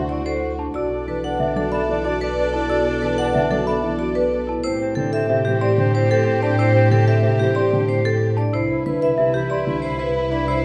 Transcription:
Already playing: double bass section D2, grand piano D3, string section F#4 C5
0.09 marimba E4, soprano saxophone F#4, vibraphone D5
0.25 soprano saxophone F#4, marimba A4, vibraphone C5
0.41 soprano saxophone F#4
0.59 marimba D4, celesta A5
0.74 double bass section B1, soprano saxophone D4, marimba F#4, string section A4 D5, vibraphone D5, celesta E6
0.91 soprano saxophone D4
1.07 grand piano E3, soprano saxophone D4, vibraphone B4
1.24 soprano saxophone D4, marimba B4, vibraphone F#5
1.40 grand piano D3, soprano saxophone D4, celesta E5
1.56 grand piano F#3, soprano saxophone D4, vibraphone A4
1.72 soprano saxophone D4, marimba A4, vibraphone E5, celesta B5
1.89 grand piano E3, soprano saxophone D4
2.04 soprano saxophone D4, marimba F#4, vibraphone D5
2.21 soprano saxophone D4, marimba B4, vibraphone B4
2.39 soprano saxophone D4
2.53 soprano saxophone D4, marimba E4, celesta A5
2.70 soprano saxophone D4, marimba F#4, vibraphone D5, celesta E6
2.88 soprano saxophone D4
3.02 grand piano E3, soprano saxophone D4, vibraphone B4
3.18 soprano saxophone D4, marimba B4, vibraphone F#5
3.35 grand piano D3, soprano saxophone D4, celesta E5
3.51 grand piano F#3, soprano saxophone D4, vibraphone A4
3.66 soprano saxophone D4, marimba A4, vibraphone E5, celesta B5
3.84 grand piano E3, soprano saxophone D4
3.99 soprano saxophone D4, marimba F#4, vibraphone D5
4.15 soprano saxophone D4, marimba B4, vibraphone B4
4.32 soprano saxophone D4
4.47 marimba E4, celesta A5
4.63 double bass section A2, soprano saxophone C4, marimba E4, string section G4 C5, vibraphone C5, celesta E6
4.80 soprano saxophone C4
4.95 grand piano D3, soprano saxophone C4, vibraphone A4
5.12 soprano saxophone C4, marimba A4, vibraphone E5
5.28 grand piano C3, soprano saxophone C4, celesta E5
5.45 grand piano E3, soprano saxophone C4, vibraphone G4
5.61 soprano saxophone C4, marimba G4, vibraphone D5, celesta C6
5.78 grand piano D3, soprano saxophone C4
5.94 soprano saxophone C4, marimba E4, vibraphone C5
6.10 soprano saxophone C4, marimba A4, vibraphone A4
6.26 soprano saxophone C4
6.42 soprano saxophone C4, marimba D4, vibraphone D5, celesta A5
6.58 soprano saxophone C4, marimba E4, vibraphone C5, celesta E6
6.75 soprano saxophone C4
6.91 grand piano D3, soprano saxophone C4, vibraphone A4
7.07 soprano saxophone C4, marimba A4, vibraphone E5
7.23 grand piano C3, soprano saxophone C4, celesta E5
7.40 grand piano E3, soprano saxophone C4, vibraphone G4
7.55 soprano saxophone C4, marimba G4, vibraphone D5, celesta C6
7.72 grand piano D3, soprano saxophone C4
7.88 soprano saxophone C4, marimba E4, vibraphone C5
8.05 soprano saxophone C4, marimba A4, vibraphone A4
8.21 soprano saxophone C4
8.37 marimba D4, vibraphone D5, celesta A5
8.53 double bass section C2, string section E4 B4, marimba E4, soprano saxophone E4, vibraphone C5, celesta E6
8.70 soprano saxophone E4
8.85 grand piano D3, soprano saxophone E4, vibraphone B4
9.01 soprano saxophone E4, marimba B4, vibraphone E5
9.18 grand piano C3, soprano saxophone E4, celesta E5
9.34 grand piano E3, soprano saxophone E4, vibraphone G4
9.50 soprano saxophone E4, marimba G4, vibraphone D5, celesta C6
9.67 grand piano D3, soprano saxophone E4
9.82 marimba E4, soprano saxophone E4, vibraphone C5
9.99 soprano saxophone E4, marimba B4, vibraphone B4
10.15 soprano saxophone E4
10.31 marimba D4, soprano saxophone E4, vibraphone D5, celesta B5
10.48 soprano saxophone E4, marimba E4, vibraphone C5, celesta E6

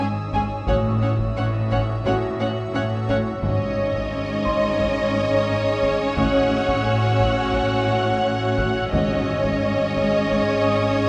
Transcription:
Already playing: ambient pad D#4 G#4 C#5, violin section D#6 E6
0.00 double bass section G#1, cello section G#2
0.33 cello section G#3, viola section C#4, violin section G#4 G#5, taiko
0.67 double bass section A1, cello section A2, french horn section C#4 F#4, viola section C#4, ambient pad F#4 E5, violin section C#5 F#5, taiko
1.02 cello section A2, viola section C#4, violin section C#5 F#5
1.19 taiko
1.36 double bass section A1, cello section A2, viola section C#4, violin section C#5 F#5
1.71 cello section A2, viola section C#4, violin section C#5 F#5, taiko
2.05 double bass section A1, cello section A2, french horn section C#4 F#4, viola section C#4, violin section C#5 F#5, taiko
2.40 cello section A2, viola section C#4, violin section C#5 F#5
2.73 double bass section A1, cello section A2, viola section C#4, violin section C#5 F#5
3.09 cello section A3, viola section C#4, violin section C#5 F#5, taiko
3.42 double bass section G#1, timpani G#2, cello section G#2, french horn section C#4 D#4, viola section C#4, ambient pad G#4 C#5 D#5, violin section C#5 D#5 C#6 D#6, taiko
3.78 cello section G#2
3.94 taiko
4.12 cello section G#2
4.45 cello section G#2, celesta C6, taiko
4.80 cello section G#2, taiko
5.14 cello section G#2
5.48 cello section G#2
5.83 cello section G#3, taiko
6.16 double bass section A1, cello section A2, french horn section F#4, ambient pad F#4 E5, violin section F#5, taiko
6.51 cello section A2
6.68 taiko
6.76 violin section E6
6.85 cello section A2
7.19 cello section A2, taiko
7.54 cello section A2, taiko
7.88 cello section A2
8.23 cello section A2
8.58 cello section A3, celesta F#5 F#6, taiko
8.91 double bass section G#1, cello section G#2, timpani G#2, french horn section C#4 G#4, viola section C#4, ambient pad G#4 C#5 D#5, violin section C#5 D#5 C#6 D#6, taiko
9.27 cello section G#2
9.44 taiko
9.62 cello section G#2
9.96 cello section G#2, taiko
10.31 cello section G#2, violin section G#6, taiko
10.66 cello section G#2, celesta D#6
11.03 cello section G#2

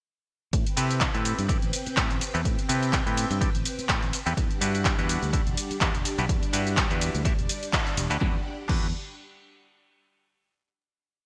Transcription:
0.53 fingered electric bass A2, string machine C4 B4 G5, kick, closed hi-hat, ride, shaker
0.67 closed hi-hat, shaker
0.77 fingered electric bass C3, clav C4 E4 G4 A4 B4, open hi-hat, ride, shaker
0.91 closed hi-hat, shaker
1.01 kick, clap, closed hi-hat, ride, shaker
1.14 fingered electric bass A2, clav C4 E4 G4 A4 B4, closed hi-hat, shaker
1.25 open hi-hat, ride, shaker
1.39 fingered electric bass G2, closed hi-hat, shaker
1.48 clav C4 E4 G4 A4 D5, kick, closed hi-hat, ride, shaker
1.62 fingered electric bass A1, closed hi-hat, shaker
1.73 open hi-hat, ride, shaker
1.86 muted fingered electric bass stroke, closed hi-hat, shaker
1.97 fingered electric bass A2, clav C4 E4 G4 A4 B4, kick, clap, closed hi-hat, ride, shaker
2.11 fingered electric bass A1, closed hi-hat, shaker
2.21 muted fingered electric bass stroke, open hi-hat, ride, shaker
2.34 fingered electric bass E2, clav C4 E4 G4 A4 B4, closed hi-hat, shaker
2.45 fingered electric bass A2, kick, closed hi-hat, ride, shaker
2.59 closed hi-hat, shaker
2.69 fingered electric bass C3, clav C4 E4 G4 A4 B4, open hi-hat, ride, shaker
2.83 closed hi-hat, shaker
2.93 kick, clap, closed hi-hat, ride, shaker
3.06 fingered electric bass A2, clav C4 E4 G4 A4 B4, closed hi-hat, shaker
3.17 open hi-hat, ride, shaker
3.31 fingered electric bass G2, closed hi-hat, shaker
3.41 clav C4 E4 G4 A4 D5, kick, closed hi-hat, ride, shaker
3.55 fingered electric bass A1, closed hi-hat, shaker
3.65 open hi-hat, ride, shaker
3.79 muted fingered electric bass stroke, closed hi-hat, shaker
3.89 fingered electric bass A2, clav C4 E4 G4 A4 B4, kick, clap, closed hi-hat, ride, shaker
4.03 fingered electric bass A1, closed hi-hat, shaker
4.13 muted fingered electric bass stroke, open hi-hat, ride, shaker
4.26 fingered electric bass E2, clav C4 E4 G4 A4 B4, closed hi-hat, shaker
4.37 fingered electric bass E2, string machine G3 D4 F#5, kick, closed hi-hat, ride, shaker
4.51 closed hi-hat, shaker
4.61 fingered electric bass G2, clav D4 E4 F#4 G4 B4, open hi-hat, ride, shaker
4.75 closed hi-hat, shaker
4.85 kick, clap, closed hi-hat, ride, shaker
4.98 fingered electric bass E2, clav D4 E4 F#4 G4 B4, closed hi-hat, shaker
5.09 open hi-hat, ride, shaker
5.23 fingered electric bass D2, closed hi-hat, shaker
5.33 clav D4 E4 F#4 G4 E5, kick, closed hi-hat, ride, shaker
5.47 fingered electric bass E1, closed hi-hat, shaker
5.57 open hi-hat, ride, shaker
5.71 muted fingered electric bass stroke, closed hi-hat, shaker
5.81 fingered electric bass E2, clav D4 E4 F#4 G4 B4, kick, clap, closed hi-hat, ride, shaker
5.95 fingered electric bass E1, closed hi-hat, shaker
6.05 muted fingered electric bass stroke, open hi-hat, ride, shaker
6.18 fingered electric bass B1, clav D4 E4 F#4 G4 B4, closed hi-hat, shaker
6.29 fingered electric bass E2, kick, closed hi-hat, ride, shaker
6.43 closed hi-hat, shaker
6.53 fingered electric bass G2, clav D4 E4 F#4 G4 B4, open hi-hat, ride, shaker
6.67 closed hi-hat, shaker
6.77 kick, clap, closed hi-hat, ride, shaker
6.90 fingered electric bass E2, clav D4 E4 F#4 G4 B4, closed hi-hat, shaker
7.01 open hi-hat, ride, shaker
7.15 fingered electric bass D2, closed hi-hat, shaker
7.25 clav D4 E4 F#4 G4 E5, kick, closed hi-hat, ride, shaker
7.39 fingered electric bass E1, closed hi-hat, shaker
7.49 open hi-hat, ride, shaker
7.63 closed hi-hat, shaker
7.73 clav D4 E4 F#4 G4 B4, kick, clap, closed hi-hat, ride, shaker
7.87 closed hi-hat, shaker
7.97 fingered electric bass E1, open hi-hat, ride, shaker
8.10 fingered electric bass D2, clav D4 E4 F#4 G4 B4, closed hi-hat, shaker
8.21 fingered electric bass E2, string machine D4 G4 F#5, clav F#4 G4 B4, kick, snare
8.68 fingered electric bass E2, clav D4 E4 F#4 G4 B4, kick, crash

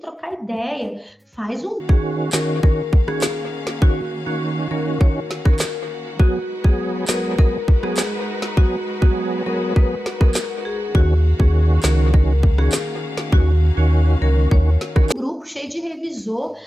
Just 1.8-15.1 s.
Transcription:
Already playing: string section D#3 A#3 C#4 F#4 F5
1.89 tonewheel organ D#3 C#4 F#4, marimba G#4, kick
2.33 tonewheel organ D#3 C#4 F#4, marimba A#4, snare, clap
2.63 tonewheel organ D#3 C#4 F#4, marimba A#4, kick
2.93 kick
3.07 tonewheel organ D#3 C#4 F#4, marimba G#4, cross-stick
3.22 snare, clap
3.67 snare
3.82 tonewheel organ D#3 C#4 F#4, marimba F#4, kick
4.26 tonewheel organ D#3 C#4 F#4, marimba F#4
4.71 tonewheel organ D#3 C#4 F#4, marimba A#4
5.00 tonewheel organ D#3 C#4 F#4, marimba C#5, kick
5.31 snare
5.45 tonewheel organ D#3 C#4 F#4, marimba A#4, kick, cross-stick
5.59 snare, clap
6.19 tonewheel organ F#3 B3 G#4, string section G#3 D#4 A#4 B4, marimba F#4, kick
6.64 tonewheel organ F#3 B3 G#4, marimba G#4, kick
7.08 tonewheel organ F#3 B3 G#4, marimba A#4, snare, clap
7.38 tonewheel organ F#3 B3 G#4, marimba A#4, kick
7.68 kick
7.83 tonewheel organ F#3 B3 G#4, marimba G#4, cross-stick
7.97 snare, clap
8.42 snare
8.57 tonewheel organ F#3 B3 G#4, marimba F#4, kick
9.02 tonewheel organ F#3 B3 G#4, marimba F#4, kick
9.46 tonewheel organ F#3 B3 G#4, marimba A#4
9.76 tonewheel organ F#3 B3 G#4, marimba B4, kick
10.06 snare
10.20 tonewheel organ F#3 B3 G#4, marimba A#4, kick, cross-stick
10.35 snare, clap
10.65 marimba G#4
10.95 sub bass D#2, tonewheel organ D#3 C#4 F#4, string section D#3 A#3 C#4 F5, marimba F#4, kick
11.39 sub bass D#2, tonewheel organ D#3 C#4 F#4, marimba G#4, kick
11.83 sub bass C#2, tonewheel organ D#3 C#4 F#4, marimba A#4, snare, clap
12.13 tonewheel organ D#3 C#4 F#4, marimba A#4, kick
12.43 kick
12.58 tonewheel organ D#3 C#4 F#4, marimba G#4, cross-stick
12.72 snare, clap
13.17 snare
13.32 sub bass D#2, tonewheel organ D#3 C#4 F#4, marimba F#4, kick
13.77 sub bass D#2, tonewheel organ D#3 C#4 F#4, marimba F#4
14.21 sub bass C#2, tonewheel organ D#3 C#4 F#4, marimba A#4
14.51 sub bass D#2, tonewheel organ D#3 C#4 F#4, marimba C#5, kick
14.81 snare
14.96 tonewheel organ D#3 C#4 F#4, marimba A#4, kick, cross-stick

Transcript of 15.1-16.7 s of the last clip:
grupo cheio de revisor,